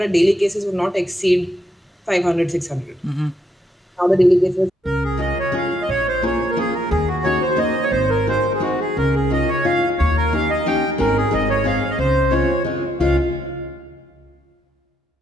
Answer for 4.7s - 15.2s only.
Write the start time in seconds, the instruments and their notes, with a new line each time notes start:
4.85 upright bass C#2, accordion A#4
5.04 accordion G#4
5.17 steel-string acoustic guitar G#3 C#4 F4 G#4, accordion D#5
5.39 accordion C#5
5.52 steel-string acoustic guitar G#3 C#4 F4 G#4
5.57 accordion F5
5.82 accordion D#5
5.89 upright bass A#1, accordion C#5
6.08 accordion C5
6.22 steel-string acoustic guitar A#3 C#4 F4 G#4, accordion C#5
6.50 accordion A#4
6.57 steel-string acoustic guitar A#3 C#4 F4 G#4, accordion G#4
6.74 accordion A#4
6.91 upright bass D#2, accordion G#4
7.07 accordion F#4
7.24 steel-string acoustic guitar A#3 C#4 D#4 F#4, accordion C#5
7.42 accordion C5
7.56 steel-string acoustic guitar A#3 C#4 D#4 F#4, accordion D#5
7.83 accordion C#5
7.92 upright bass G#1, accordion C5
8.10 accordion A#4
8.27 steel-string acoustic guitar G#3 C4 D#4 F#4, accordion C5
8.51 accordion G#4 A#4
8.60 steel-string acoustic guitar G#3 C4 D#4 F#4, accordion F#4
8.80 accordion G#4
8.97 upright bass C#2, accordion A#4
9.15 accordion G#4
9.30 steel-string acoustic guitar G#3 C#4 D#4 F4, accordion D#5
9.48 accordion C#5
9.65 steel-string acoustic guitar G#3 C#4 D#4 F4, accordion F5
9.98 upright bass D#2, accordion C#5
10.17 accordion A#4
10.32 steel-string acoustic guitar A#3 C#4 D#4 G4, accordion F5
10.50 accordion D#5
10.66 steel-string acoustic guitar A#3 C#4 D#4 G4, accordion G5
10.98 upright bass G#1, steel-string acoustic guitar G#3 C#4 D#4 G#4, accordion A#4
11.17 accordion G#4
11.31 upright bass G#1, steel-string acoustic guitar G#3 C4 D#4 G#4, accordion D#5
11.50 accordion C#5
11.64 steel-string acoustic guitar G#3 C4 D#4 G#4, accordion F5
11.90 accordion D#5
11.99 upright bass C#2, accordion C5
12.30 steel-string acoustic guitar G#3 C4 C#4 F4, accordion C#5
12.64 steel-string acoustic guitar G#3 C4 C#4 F4
13.00 upright bass C#2, steel-string acoustic guitar G#3 C4 C#4 F4, accordion F5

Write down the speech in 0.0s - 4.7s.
our daily cases would not exceed 500, 600. hmm Now the cases are